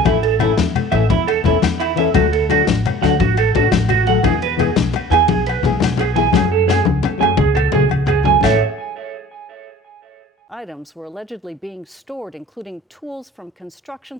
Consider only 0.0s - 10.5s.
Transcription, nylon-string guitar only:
\new Staff \with { instrumentName = "Nylon-string guitar" } { \time 12/8 \key a \major \tempo 4. = 115 <e a cis' a'>8 r8 <e a cis' a'>8 r4 <e a cis' a'>8 r4 <e a cis' a'>8 r4 <e cis' a'>8 | <fis a d' a'>8 r8 <fis a d' a'>8 r4 <fis a d' a'>8 r4 <a d' a'>8 r4 <fis a a'>8 | <e b e' gis'>8 r8 <e b e' gis'>8 r4 <e b e' gis'>8 r4 <e b e' gis'>8 r4 <e b e' gis'>8 | <fis a cis' gis'>8 r8 <fis a cis' gis'>8 r4 <fis a cis' gis'>8 r4 <fis a cis' gis'>8 r4 <fis a cis'>8 |
<e a cis' a'>8 r1 r4. | }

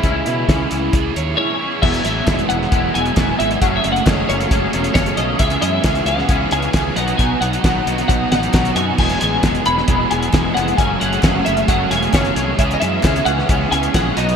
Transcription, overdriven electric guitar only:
\new Staff \with { instrumentName = "Overdriven electric guitar" } { \clef bass \time 4/4 \key e \major \tempo 4 = 134 <cis e' gis' cis''>8 e'8 cis'8 e'8 gis'8 cis''8 e'8 gis'8 | <e gis b e'>8 <e gis b e'>8 <e gis b e'>8 <e gis b e'>8 <e gis b e'>8 <e gis b e'>8 <e gis b e'>8 <e gis b e'>8 | <fis, cis fis a cis'>8 <fis, cis fis a cis'>8 <fis, cis fis a cis'>8 <fis, cis fis a cis'>8 <fis, cis fis a cis'>8 <fis, cis fis a cis'>8 <fis, cis fis a cis'>8 <fis, cis fis a cis'>8 | <cis e gis cis'>8 <cis e gis cis'>8 <cis e gis cis'>8 <cis e gis cis'>8 <cis e gis cis'>8 <cis e gis cis'>8 <cis e gis cis'>8 <b, fis b dis'>8 |
<b, fis b dis'>8 <b, fis b dis'>8 <b, fis b dis'>8 <b, fis b dis'>8 <b, fis b dis'>8 <b, fis b dis'>8 <b, fis b dis'>8 <b, fis b dis'>8 | <e gis b e'>8 <e gis b e'>8 <e gis b e'>8 <e gis b e'>8 <e gis b e'>8 <e gis b e'>8 <e gis b e'>8 <e gis b e'>8 | <fis, cis fis a cis'>8 <fis, cis fis a cis'>8 <fis, cis fis a cis'>8 <fis, cis fis a cis'>8 <fis, cis fis a cis'>8 <fis, cis fis a cis'>8 <fis, cis fis a cis'>8 <fis, cis fis a cis'>8 | <cis e gis cis'>8 <cis e gis cis'>8 <cis e gis cis'>8 <cis e gis cis'>8 <cis e gis cis'>8 <cis e gis cis'>8 <cis e gis cis'>8 <b, fis b dis'>8 | }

